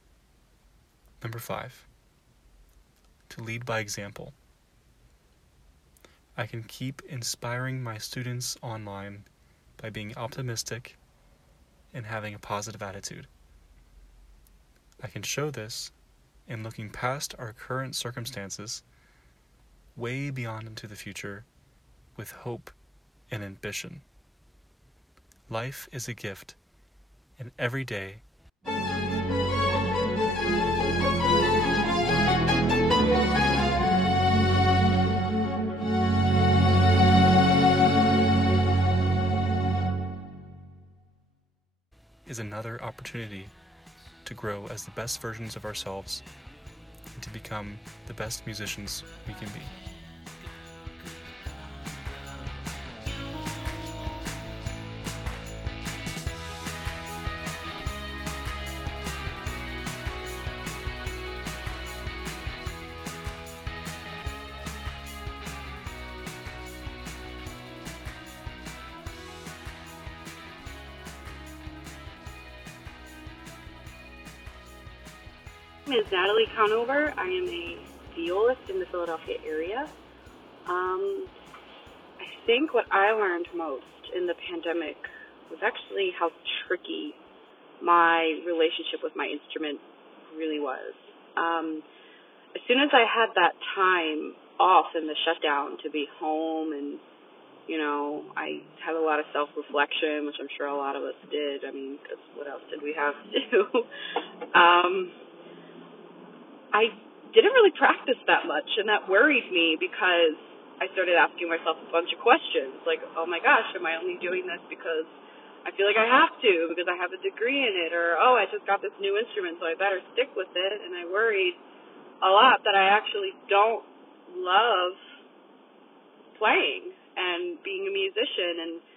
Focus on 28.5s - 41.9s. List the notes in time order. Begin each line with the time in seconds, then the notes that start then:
28.66 F#1 F#2 A3 C#4 A4 A5
28.77 F#3 A3
28.88 A3 C#4 G#4 G#5
28.99 F#3 A3
29.10 A3 C#4 A4 A5
29.20 F#3 A3
29.30 A3 C#4 B4 B5
29.42 F#3 A3
29.52 A3 C#4 C#5 C#6
29.64 F#3 A3
29.73 A3 C#4 A4 A5
29.85 F#3 A3
29.95 A3 C#4 B4 B5
30.07 F#3 A3
30.17 A3 C#4 A4 A5
30.28 F#3 A3
30.37 F1 F2 F3 C#4 G#4 G#5
30.49 G#3 F4
30.59 F3 C#4 A4 A5
30.70 G#3 F4
30.79 F3 C#4 G#4 G#5
30.91 G#3 F4
31.00 F3 C#4 C#5 C#6
31.11 G#3 F4
31.21 F3 C#4 B4 B5
31.32 G#3 F4
31.43 F3 C#4 A4 A5
31.53 G#3 F4
31.64 F3 C#4 G#4 G#5
31.75 G#3 F4
31.85 F3 C#4 F4 F5
31.96 G#3 F4
32.07 E1 E2 E3 C#4 G#4 G#5
32.18 G#3 E4
32.27 E3 C#4 F#4 F#5
32.39 G#3 E4
32.48 E3 C#4 G#4 G#5
32.58 G#3 E4
32.70 E3 C#4 A4 A5
32.81 G#3 E4
32.91 D2 D3 B3 B4 B5
33.02 F#3 D4
33.13 D3 B3 F#4 F#5
33.24 F#3 D4
33.35 C#2 G#3 B3 G#4 G#5
33.47 F3 C#4
33.58 G#3 B3 F4 F5
33.71 F3 C#4
33.81 F#1 F#2 A3 F#4 F#5
33.93 F#3 C#4
34.06 A3
34.18 F#3 C#4
34.30 A3
34.43 F#3 C#4
34.56 A3
34.67 F#3 C#4
34.81 A3
34.93 F#3 C#4
35.06 A3
35.18 F#3 C#4
35.31 A3
35.44 F#3 C#4
35.57 A3
35.70 F#3 C#4
35.81 F#1 F#2 A3 C#4 F#4 F#5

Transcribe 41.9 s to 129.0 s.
is another opportunity to grow as the best versions of ourselves and to become the best musicians we can be. I am a violist in the Philadelphia area. Um, I think what I learned most in the pandemic was actually how tricky my relationship with my instrument really was. Um, as soon as I had that time off in the shutdown to be home and you know, I had a lot of self reflection, which I'm sure a lot of us did. I mean, because what else did we have to do? um, I didn't really practice that much, and that worried me because I started asking myself a bunch of questions like, oh my gosh, am I only doing this because I feel like I have to because I have a degree in it, or oh, I just got this new instrument, so I better stick with it. And I worried a lot that I actually don't love playing and being a musician, and